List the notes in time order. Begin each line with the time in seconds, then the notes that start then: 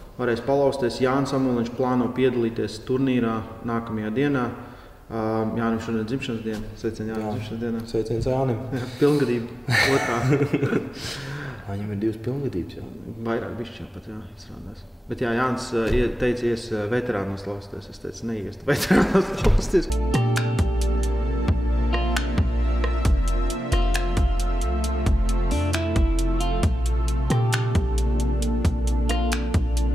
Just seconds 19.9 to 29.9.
Already playing: A#1 C3 F3 A#3 D4 A4
19.92 closed hi-hat
20.14 A#2 G4, cross-stick, closed hi-hat
20.36 finger snap, closed hi-hat
20.59 A#1, kick, closed hi-hat
20.81 closed hi-hat
21.03 closed hi-hat
21.26 E5
21.48 A#1, kick
21.93 F4, cross-stick
22.17 finger snap
22.38 A#1, kick
22.84 cross-stick
23.05 F1 C3 A3 A4, kick, closed hi-hat
23.28 closed hi-hat
23.50 closed hi-hat
23.72 F1 F4, cross-stick, closed hi-hat
23.94 finger snap, closed hi-hat
24.17 F1, kick, closed hi-hat
24.40 closed hi-hat
24.61 C2, closed hi-hat
24.84 closed hi-hat
25.06 F1, kick, closed hi-hat
25.29 closed hi-hat
25.51 F2 D4, open hi-hat
25.73 E4, finger snap, closed hi-hat
25.96 F1, kick, closed hi-hat
26.19 closed hi-hat
26.40 F4, closed hi-hat
26.63 A#1 F3 A#3 D4, kick, closed hi-hat
26.86 closed hi-hat
27.08 closed hi-hat
27.30 A#2 G4, cross-stick, closed hi-hat
27.53 finger snap, closed hi-hat
27.75 A#1, kick, closed hi-hat
27.98 closed hi-hat
28.20 closed hi-hat
28.42 closed hi-hat
28.65 A#1, kick, closed hi-hat
28.87 closed hi-hat
29.09 F4, cross-stick, closed hi-hat
29.32 finger snap, closed hi-hat
29.54 A#1, kick, closed hi-hat
29.77 closed hi-hat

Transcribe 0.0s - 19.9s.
varēs palausties. Jānis Amoliņš plāno piedalīties turnīrā nākamajā dienā. Jā, viņš šodien ir dzimšanas diena. Sveicien, Jā, Jā. dzimšanas dienā. Sveiciens Jānim. Jā, pilngadība. Viņam ir divas pilngadības, jā. Vairāk bišķi pat, jā, izrādās. Bet jā, Jānis teica, ies veterānos lausties. Es teicu, neiest veterānos lausties.